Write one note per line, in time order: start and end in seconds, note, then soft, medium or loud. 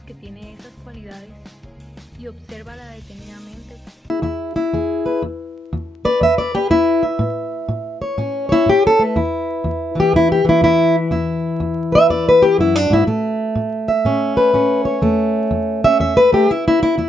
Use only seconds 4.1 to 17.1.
4.10 4.21 E2 medium
4.10 4.22 E4 soft
4.10 4.73 G#4 medium
4.22 4.69 E2 medium
4.22 4.55 E4 soft
4.56 5.21 E4 soft
4.73 5.20 E2 medium
4.73 5.21 G#4 soft
5.06 5.21 B4 soft
5.22 5.69 E2 medium
5.73 6.18 E2 medium
6.05 6.54 B4 soft
6.05 6.22 D5 medium
6.21 6.67 E2 medium
6.21 6.38 E5 medium
6.38 6.55 D5 medium
6.55 6.70 G4 medium
6.55 7.19 B4 soft
6.70 7.16 E2 medium
6.70 7.03 E4 medium
7.03 8.01 E5 soft
7.19 7.65 A2 medium
7.68 8.14 A2 medium
8.02 8.48 C#5 soft
8.18 8.64 A2 medium
8.18 8.67 C#4 soft
8.49 8.68 E4 loud
8.49 9.03 C#5 soft
8.66 9.12 A2 medium
8.66 8.85 G4 medium
8.87 9.02 A4 medium
8.99 9.17 A3 soft
8.99 10.00 B4 medium
9.16 9.62 E2 medium
9.16 9.99 E4 soft
9.64 10.10 E2 medium
9.95 10.44 E3 soft
10.00 10.15 G4 medium
10.13 10.59 E2 medium
10.13 10.31 E4 loud
10.32 10.48 G4 medium
10.45 12.76 E3 soft
10.49 10.63 E4 medium
10.61 11.08 E2 medium
10.61 10.95 E4 loud
11.11 11.57 E2 medium
11.11 12.42 E4 soft
11.60 12.06 E2 medium
11.92 12.26 B4 soft
11.92 12.10 E5 loud
12.10 12.56 E2 medium
12.10 12.26 D5 medium
12.29 12.44 B4 medium
12.42 12.59 G4 medium
12.58 12.90 F#2 medium
12.58 12.76 E4 medium
12.76 12.92 D4 medium
12.90 13.07 G#2 medium
12.90 13.07 E4 medium
13.07 13.53 A2 medium
13.07 15.01 A3 medium
13.56 14.02 A2 medium
13.88 14.37 E5 medium
14.05 14.51 A2 medium
14.05 14.53 C#4 medium
14.37 14.85 B4 medium
14.54 15.00 A2 medium
14.54 15.83 C#4 soft
14.85 15.01 C#5 medium
15.02 15.48 E2 medium
15.02 16.31 A3 soft
15.51 15.97 E2 medium
15.84 16.17 C#4 soft
15.84 15.99 E5 loud
16.00 16.46 E2 medium
16.00 16.17 E5 medium
16.17 16.33 B4 loud
16.33 16.50 A3 soft
16.33 16.50 G4 loud
16.51 16.67 E4 medium
16.68 16.82 E4 medium
16.83 16.97 E4 medium
16.98 17.08 E2 medium
16.98 17.08 E4 medium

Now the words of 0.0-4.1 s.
que tiene esas cualidades y obsérvala detenidamente